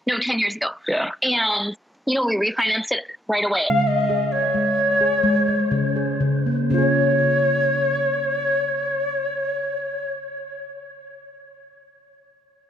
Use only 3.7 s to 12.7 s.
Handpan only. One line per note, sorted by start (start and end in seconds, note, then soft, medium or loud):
3.70 4.50 C#3 medium
3.70 4.10 G#3 soft
4.10 4.55 G#4 medium
4.55 5.01 G#3 soft
5.01 5.48 G#4 medium
5.23 5.47 G#3 medium
5.48 5.96 G#3 soft
5.71 6.13 C#3 medium
5.96 6.46 G#4 soft
6.20 6.63 C#3 medium
6.46 6.71 A#3 soft
6.70 10.12 C#3 medium
6.70 10.12 C#4 soft
6.70 10.16 F4 medium
6.78 10.20 G#4 soft
6.78 10.24 C#5 soft